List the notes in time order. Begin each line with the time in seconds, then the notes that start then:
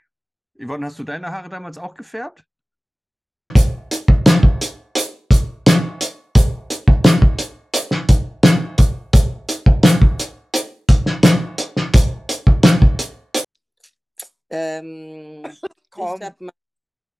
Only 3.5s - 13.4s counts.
3.55 kick, closed hi-hat, shaker
3.91 closed hi-hat, shaker
4.08 kick
4.26 snare, closed hi-hat, shaker
4.43 kick
4.61 closed hi-hat, shaker
4.95 closed hi-hat, shaker
5.31 kick, closed hi-hat, shaker
5.66 snare, closed hi-hat, shaker
6.01 closed hi-hat, shaker
6.35 kick, closed hi-hat, shaker
6.70 closed hi-hat, shaker
6.88 kick
7.04 snare, closed hi-hat, shaker
7.22 kick
7.39 closed hi-hat, shaker
7.74 closed hi-hat, shaker
7.91 snare
8.09 kick, closed hi-hat, shaker
8.43 snare, closed hi-hat, shaker
8.78 kick, closed hi-hat, shaker
9.13 kick, closed hi-hat, shaker
9.49 closed hi-hat, shaker
9.66 kick
9.83 snare, closed hi-hat, shaker
10.02 kick
10.19 closed hi-hat, shaker
10.54 closed hi-hat, shaker
10.89 kick, closed hi-hat
11.06 snare
11.23 snare, closed hi-hat, shaker
11.58 closed hi-hat
11.77 snare
11.94 kick, closed hi-hat, shaker
12.29 closed hi-hat, shaker
12.47 kick
12.63 snare, closed hi-hat, shaker
12.82 kick
12.99 closed hi-hat, shaker
13.34 closed hi-hat, shaker